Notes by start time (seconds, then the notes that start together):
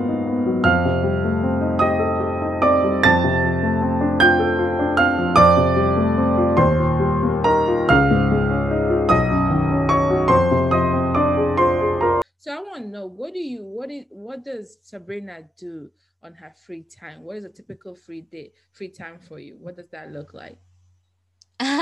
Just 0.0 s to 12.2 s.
Already playing: G#2 D#3 F#3 A#3 B3 D#4 F4 F#4 F5 F#5
0.08 D#4
0.27 B3
0.46 F#3
0.64 F2 F5 F6
0.85 C3
1.03 G3
1.25 A3
1.43 C4
1.61 D#4
1.79 G4 D#5 D#6
1.99 A4
2.20 G4
2.42 D#4
2.62 C4 D5 D6
2.84 G3
3.03 F2 A5 A6
3.24 C3
3.44 F3
3.63 A3
3.82 C4
4.01 D4
4.20 F4 G5 G6
4.39 A4
4.59 F4
4.79 D4
4.97 C4 F5 F6
5.18 F3
5.36 F2 D5 D6
5.57 C3
5.76 G3
5.97 A3
6.17 C4
6.37 F4
6.57 D#2 C5 C6
6.78 A#2
7.00 G3
7.23 A#3
7.44 D#4 A#4 A#5
7.68 F4
7.89 C#2 F5 F6
8.11 G#2
8.32 G#3
8.50 C#4
8.71 D#4
8.90 F4
9.09 B1 D#5 D#6
9.30 F#2
9.50 D#3
9.70 C#4
9.89 D#4 C#5 C#6
10.10 F#4
10.28 F2 C5 C6
10.51 C3
10.71 F3 D#5 D#6
10.93 C4
11.15 D4 D5 D6
11.37 G#4
11.57 F4 C5 C6
11.81 G#4
12.01 F4 A#4 A#5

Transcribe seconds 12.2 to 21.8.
So I want to know what do you what is what does Sabrina do on her free time? What is a typical free day free time for you? What does that look like?